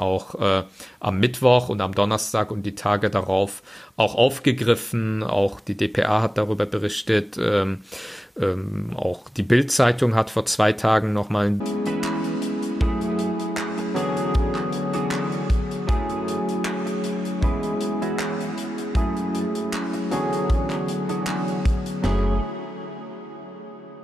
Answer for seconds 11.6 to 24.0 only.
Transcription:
Already playing: tine electric piano G#3 B3 C#4 E4 G#4
11.66 closed hi-hat
11.86 clean electric guitar E3 C#4 E4 B4, closed hi-hat
12.04 clap, closed hi-hat
12.24 closed hi-hat
12.42 closed hi-hat
12.62 closed hi-hat
12.80 clean electric guitar F#2 A3 E4 G#4, tine electric piano F#3 A3 C#4 E4 G#4, kick, closed hi-hat
13.01 closed hi-hat
13.19 closed hi-hat
13.40 closed hi-hat
13.57 clap, closed hi-hat
13.78 muted clean electric guitar stroke, closed hi-hat
13.94 tine electric piano D3 F#3 B3 G#4 C#5, clean electric guitar E3 C#4 D4 F#4 G#4, closed hi-hat
14.17 closed hi-hat
14.34 kick, closed hi-hat
14.55 clap, closed hi-hat
14.73 closed hi-hat
14.93 clean electric guitar E3 C#4 D4 F#4 G#4, closed hi-hat
15.11 clap, closed hi-hat
15.32 closed hi-hat
15.50 kick, closed hi-hat
15.71 closed hi-hat
15.87 clean electric guitar F#2 A3 E4 G#4, tine electric piano F#3 A3 C#4 E4 G#4, kick, closed hi-hat
16.09 closed hi-hat
16.28 closed hi-hat
16.49 closed hi-hat
16.65 clap, closed hi-hat
16.86 muted clean electric guitar stroke, closed hi-hat
17.04 muted clean electric guitar stroke, closed hi-hat
17.25 closed hi-hat
17.41 clean electric guitar E3 C#4 E4 B4, tine electric piano G#3 B3 C#4 E4 G#4, kick, closed hi-hat
17.63 closed hi-hat
17.81 closed hi-hat
18.02 clean electric guitar E3 C#4 E4 F#4, closed hi-hat
18.19 clap, closed hi-hat
18.41 closed hi-hat
18.58 closed hi-hat
18.78 closed hi-hat
18.95 clean electric guitar F#2 A3 E4 G#4, tine electric piano F#3 A3 C#4 E4 G#4, kick, closed hi-hat
19.17 closed hi-hat
19.35 closed hi-hat
19.55 closed hi-hat
19.73 clap, closed hi-hat
19.93 muted clean electric guitar stroke, closed hi-hat
20.11 tine electric piano D3 F#3 B3 G#4 C#5, clean electric guitar E3 C#4 D4 F#4 G#4, closed hi-hat
20.33 closed hi-hat
20.50 kick, closed hi-hat
20.70 clap, closed hi-hat
20.88 closed hi-hat
21.09 clean electric guitar E3 C#4 D4 F#4 G#4, closed hi-hat
21.27 clap, closed hi-hat
21.48 closed hi-hat
21.65 kick, closed hi-hat
21.86 closed hi-hat
22.02 fm bass F#1, tine electric piano F#3 A3 C#4 E4, clean electric guitar A3 E4 G#4, snare, ride bell
22.06 tine electric piano G#4

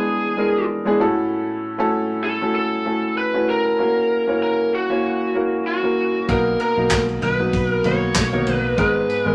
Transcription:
Already playing: grand piano E3 G#3 B3 D4 E4 G#4, lead electric guitar G#4
0.37 grand piano G#3 B3 D4 E4 A#4
0.85 grand piano G#3 B3 D4 E4 G#4
0.99 grand piano A2 A3 C#4 E4 F#4 A4
1.78 grand piano A3 C#4 E4 F#4 A4
2.24 lead electric guitar A4
2.41 grand piano A3 C#4 E4 F#4 A4
2.55 lead electric guitar A4
2.85 grand piano A3 C#4 E4 F#4 A4
3.18 lead electric guitar B4
3.34 grand piano A3 C#4 E4 F#4 B4
3.49 lead electric guitar A#4
3.78 grand piano A#3 C#4 E4 F#4 A#4
4.27 grand piano A#3 C#4 E4 F#4 C#5
4.43 lead electric guitar A#4
4.75 lead electric guitar F#4
4.90 grand piano A#3 C#4 E4 F#4 C#5
5.35 grand piano A#3 C#4 E4 F#4 A#4
5.67 lead electric guitar F#4
5.83 grand piano A#3 C#4 E4 F#4 A#4
6.28 picked electric bass B1, grand piano B2 A#3 B3 D#4 F#4 A#4, lead electric guitar A#4, kick, ride
6.60 lead electric guitar A#4, ride
6.77 picked electric bass B1, grand piano A#3 B3 D#4 F#4 A#4
6.90 picked electric bass B1, lead electric guitar A#4, kick, snare, clap, ride
7.09 ride
7.21 picked electric bass B1, lead electric guitar B4, floor tom, ride
7.39 grand piano F#3 B3 D#4 F#4 B4
7.53 picked electric bass B1, kick, ride
7.68 lead electric guitar A#4
7.84 picked electric bass B1, grand piano A#3 B3 D#4 F#4 A#4, lead electric guitar C#5, floor tom, ride
8.15 picked electric bass B1, kick, snare, clap, ride
8.32 grand piano A#3 B3 D#4 F#4 A#4, floor tom
8.46 picked electric bass B1, floor tom, ride
8.53 lead electric guitar B4
8.77 picked electric bass G#1, grand piano G#2 G#3 B3 D#4 G#4 B4, lead electric guitar B4, kick, ride
9.10 ride
9.24 picked electric bass G#1, grand piano G#3 B3 D#4 G#4 B4, lead electric guitar A#4

